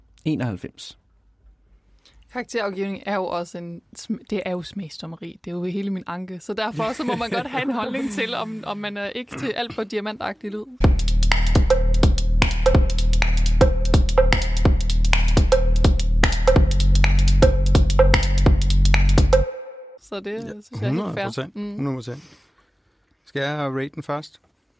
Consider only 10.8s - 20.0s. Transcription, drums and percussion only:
10.84 kick loud
10.99 closed hi-hat soft
11.08 open hi-hat medium
11.23 closed hi-hat medium
11.32 finger snap loud
11.47 closed hi-hat soft
11.55 kick loud
11.55 open hi-hat medium
11.70 closed hi-hat medium
11.70 low woodblock medium
11.94 closed hi-hat soft
12.03 kick loud
12.03 open hi-hat medium
12.18 closed hi-hat medium
12.42 finger snap loud
12.42 kick medium
12.42 closed hi-hat soft
12.51 open hi-hat medium
12.66 closed hi-hat medium
12.66 low woodblock medium
12.75 kick loud
12.90 closed hi-hat soft
12.99 open hi-hat medium
13.13 closed hi-hat medium
13.22 finger snap loud
13.37 closed hi-hat soft
13.46 open hi-hat medium
13.61 kick loud
13.61 closed hi-hat medium
13.61 low woodblock medium
13.85 closed hi-hat soft
13.94 kick loud
13.94 open hi-hat medium
14.09 closed hi-hat medium
14.18 low woodblock medium
14.33 finger snap loud
14.33 kick medium
14.33 closed hi-hat soft
14.42 open hi-hat medium
14.57 closed hi-hat medium
14.65 kick loud
14.81 closed hi-hat soft
14.90 open hi-hat medium
15.05 closed hi-hat medium
15.13 finger snap loud
15.28 closed hi-hat soft
15.37 kick loud
15.37 open hi-hat medium
15.52 closed hi-hat medium
15.52 low woodblock medium
15.76 closed hi-hat soft
15.84 kick loud
15.84 open hi-hat medium
16.00 closed hi-hat medium
16.23 finger snap loud
16.23 kick medium
16.23 closed hi-hat soft
16.32 open hi-hat medium
16.47 closed hi-hat medium
16.47 low woodblock medium
16.56 kick loud
16.71 closed hi-hat soft
16.80 open hi-hat medium
16.95 closed hi-hat medium
17.04 finger snap loud
17.19 closed hi-hat soft
17.28 open hi-hat medium
17.42 kick loud
17.42 closed hi-hat medium
17.42 low woodblock medium
17.66 closed hi-hat soft
17.75 kick loud
17.75 open hi-hat medium
17.90 closed hi-hat medium
17.99 low woodblock medium
18.14 finger snap loud
18.14 kick medium
18.14 closed hi-hat soft
18.23 open hi-hat medium
18.38 closed hi-hat medium
18.46 kick loud
18.62 closed hi-hat soft
18.70 open hi-hat medium
18.85 closed hi-hat medium
18.94 finger snap loud
19.09 closed hi-hat soft
19.18 kick loud
19.18 open hi-hat medium
19.33 closed hi-hat medium
19.33 low woodblock medium

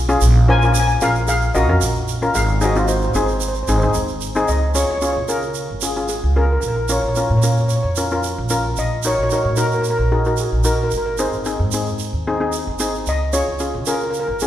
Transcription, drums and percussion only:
0.09 shaker soft
0.21 shaker medium
0.62 shaker soft
0.75 shaker loud
0.89 shaker soft
1.01 shaker medium
1.15 shaker soft
1.28 shaker medium
1.42 shaker soft
1.55 shaker medium
1.81 shaker medium
1.95 shaker soft
2.08 shaker medium
2.22 shaker soft
2.35 shaker medium
2.49 shaker soft
2.61 shaker medium
2.76 shaker soft
2.88 shaker medium
3.02 shaker soft
3.14 shaker medium
3.28 shaker soft
3.40 shaker medium
3.55 shaker soft
3.68 shaker medium
3.81 shaker soft
3.94 shaker medium
4.08 shaker soft
4.21 shaker medium
4.35 shaker soft
4.48 shaker medium
4.75 shaker medium
5.01 shaker medium
5.28 shaker medium
5.42 shaker soft
5.54 shaker medium
5.81 shaker medium
5.96 shaker soft
6.08 shaker medium
6.62 shaker medium
6.89 shaker medium
7.15 shaker medium
7.42 shaker medium
7.57 shaker soft
7.69 shaker medium
7.96 shaker medium
8.11 shaker soft
8.23 shaker medium
8.49 shaker medium
8.77 shaker medium
9.03 shaker medium
9.30 shaker medium
9.56 shaker medium
9.72 shaker soft
9.84 shaker medium
10.25 shaker soft
10.37 shaker medium
10.64 shaker medium
10.91 shaker medium
11.18 shaker medium
11.33 shaker soft
11.45 shaker medium
11.72 shaker medium
11.86 shaker soft
11.99 shaker medium
12.52 shaker medium
12.79 shaker medium
12.94 shaker soft
13.06 shaker medium
13.33 shaker medium
13.59 shaker medium
13.86 shaker medium
14.01 shaker soft
14.14 shaker medium
14.40 shaker medium

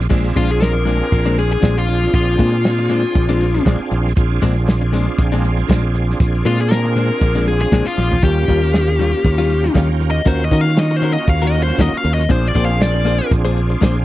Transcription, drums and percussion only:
0.11 kick loud
0.11 crash loud
0.36 kick medium
0.36 closed hi-hat medium
0.50 closed hi-hat soft
0.61 snare loud
0.61 closed hi-hat medium
0.87 closed hi-hat medium
1.00 closed hi-hat soft
1.12 kick loud
1.12 closed hi-hat medium
1.27 closed hi-hat soft
1.38 closed hi-hat medium
1.52 closed hi-hat soft
1.63 kick medium
1.63 snare loud
1.63 closed hi-hat medium
1.88 closed hi-hat medium
2.03 snare soft
2.14 kick loud
2.14 closed hi-hat medium
2.28 closed hi-hat soft
2.39 kick medium
2.39 closed hi-hat medium
2.64 snare loud
2.64 closed hi-hat medium
2.79 closed hi-hat soft
2.90 closed hi-hat medium
3.15 kick loud
3.15 closed hi-hat medium
3.30 closed hi-hat soft
3.41 closed hi-hat medium
3.55 snare soft
3.55 closed hi-hat soft
3.66 kick medium
3.66 snare loud
3.66 closed hi-hat medium
3.80 closed hi-hat soft
3.92 closed hi-hat medium
4.07 snare soft
4.17 kick loud
4.17 closed hi-hat medium
4.42 kick medium
4.42 closed hi-hat medium
4.56 closed hi-hat soft
4.68 snare loud
4.68 closed hi-hat medium
4.93 closed hi-hat medium
5.07 closed hi-hat soft
5.19 kick loud
5.19 closed hi-hat medium
5.33 closed hi-hat soft
5.44 closed hi-hat medium
5.59 closed hi-hat soft
5.69 kick medium
5.69 snare loud
5.69 closed hi-hat medium
5.95 closed hi-hat medium
6.10 snare soft
6.20 kick loud
6.20 closed hi-hat medium
6.34 closed hi-hat soft
6.46 closed hi-hat medium
6.71 snare loud
6.71 closed hi-hat medium
6.85 closed hi-hat soft
6.96 closed hi-hat medium
7.21 kick loud
7.21 closed hi-hat medium
7.35 closed hi-hat soft
7.47 closed hi-hat medium
7.61 snare soft
7.61 closed hi-hat soft
7.72 kick medium
7.72 snare loud
7.72 closed hi-hat medium
7.86 closed hi-hat soft
7.98 snare medium
8.11 floor tom loud
8.23 kick loud
8.23 closed hi-hat medium
8.48 kick medium
8.48 closed hi-hat medium
8.62 closed hi-hat soft
8.73 snare loud
8.73 closed hi-hat medium
8.88 snare soft
8.99 closed hi-hat medium
9.13 closed hi-hat soft
9.25 kick loud
9.25 closed hi-hat medium
9.39 closed hi-hat soft
9.50 closed hi-hat medium
9.64 snare soft
9.64 closed hi-hat soft
9.75 kick medium
9.75 snare loud
9.75 closed hi-hat medium
10.01 closed hi-hat medium
10.26 kick loud
10.26 closed hi-hat medium
10.40 closed hi-hat soft
10.51 kick medium
10.51 closed hi-hat medium
10.77 snare loud
10.77 closed hi-hat medium
10.91 closed hi-hat soft
11.02 closed hi-hat medium
11.27 kick loud
11.27 closed hi-hat medium
11.42 closed hi-hat soft
11.53 closed hi-hat medium
11.68 snare soft
11.68 closed hi-hat soft
11.79 kick medium
11.79 snare loud
11.79 closed hi-hat medium
11.93 closed hi-hat soft
12.04 closed hi-hat medium
12.19 snare soft
12.30 kick loud
12.30 closed hi-hat medium
12.55 kick medium
12.55 closed hi-hat medium
12.70 closed hi-hat soft
12.81 snare loud
12.81 closed hi-hat medium
13.06 closed hi-hat medium
13.20 closed hi-hat soft
13.31 kick loud
13.31 closed hi-hat medium
13.46 closed hi-hat soft
13.57 closed hi-hat medium
13.71 closed hi-hat soft
13.82 kick medium
13.82 snare loud
13.82 closed hi-hat medium

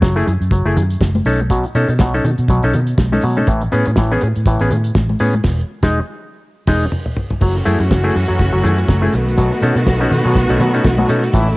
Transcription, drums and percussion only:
0.02 kick loud
0.02 snare loud
0.02 high conga medium
0.28 closed hi-hat medium
0.42 closed hi-hat soft
0.51 kick loud
0.51 closed hi-hat medium
0.51 muted conga soft
0.76 closed hi-hat medium
0.76 low conga medium
0.90 closed hi-hat medium
1.01 kick loud
1.01 snare loud
1.01 high conga medium
1.15 closed hi-hat soft
1.15 high conga medium
1.25 open hi-hat soft
1.39 closed hi-hat soft
1.39 high conga medium
1.50 kick loud
1.50 closed hi-hat medium
1.50 muted conga medium
1.64 closed hi-hat soft
1.75 closed hi-hat medium
1.75 muted conga soft
1.89 closed hi-hat soft
1.99 kick loud
1.99 snare loud
1.99 high conga medium
2.24 closed hi-hat medium
2.24 low conga medium
2.38 closed hi-hat soft
2.48 kick medium
2.48 closed hi-hat medium
2.48 muted conga medium
2.63 closed hi-hat soft
2.73 closed hi-hat medium
2.73 low conga medium
2.87 closed hi-hat medium
2.98 kick loud
2.98 snare loud
2.98 high conga medium
3.12 snare soft
3.12 high conga medium
3.22 open hi-hat medium
3.36 closed hi-hat soft
3.36 high conga medium
3.47 kick loud
3.47 closed hi-hat medium
3.47 muted conga soft
3.61 closed hi-hat soft
3.72 closed hi-hat medium
3.72 muted conga soft
3.85 closed hi-hat soft
3.96 kick loud
3.96 snare medium
3.96 high conga medium
4.21 closed hi-hat medium
4.36 closed hi-hat soft
4.46 kick loud
4.46 closed hi-hat medium
4.46 muted conga medium
4.59 closed hi-hat soft
4.71 closed hi-hat medium
4.71 muted conga soft
4.71 low conga medium
4.84 closed hi-hat medium
4.95 kick loud
4.95 snare loud
4.95 high conga medium
5.10 high conga medium
5.19 open hi-hat medium
5.33 closed hi-hat soft
5.33 high conga medium
5.44 kick medium
5.44 snare medium
5.44 crash medium
5.83 kick loud
5.83 snare loud
6.67 kick loud
6.67 snare medium
6.67 crash medium
6.92 mid tom medium
7.06 mid tom medium
7.17 floor tom medium
7.30 floor tom medium
7.41 kick loud
7.41 crash medium
7.41 muted conga medium
7.66 closed hi-hat medium
7.66 muted conga medium
7.80 closed hi-hat soft
7.91 kick loud
7.91 snare loud
7.91 high conga medium
8.15 open hi-hat medium
8.30 closed hi-hat soft
8.39 kick loud
8.39 closed hi-hat medium
8.39 muted conga medium
8.64 closed hi-hat medium
8.64 muted conga soft
8.64 low conga medium
8.78 closed hi-hat medium
8.88 kick loud
8.88 snare loud
8.88 high conga medium
9.03 high conga medium
9.13 closed hi-hat medium
9.28 closed hi-hat soft
9.38 kick loud
9.38 closed hi-hat medium
9.38 muted conga medium
9.52 closed hi-hat soft
9.62 closed hi-hat medium
9.62 muted conga medium
9.76 closed hi-hat soft
9.87 kick loud
9.87 snare loud
9.87 high conga medium
10.11 open hi-hat medium
10.11 low conga medium
10.25 closed hi-hat soft
10.35 kick loud
10.35 closed hi-hat medium
10.35 muted conga medium
10.49 closed hi-hat soft
10.60 closed hi-hat medium
10.60 muted conga soft
10.60 low conga medium
10.74 closed hi-hat medium
10.84 kick loud
10.84 snare medium
10.84 high conga medium
10.98 high conga medium
11.09 closed hi-hat medium
11.23 closed hi-hat medium
11.33 kick loud
11.33 closed hi-hat medium
11.33 muted conga medium

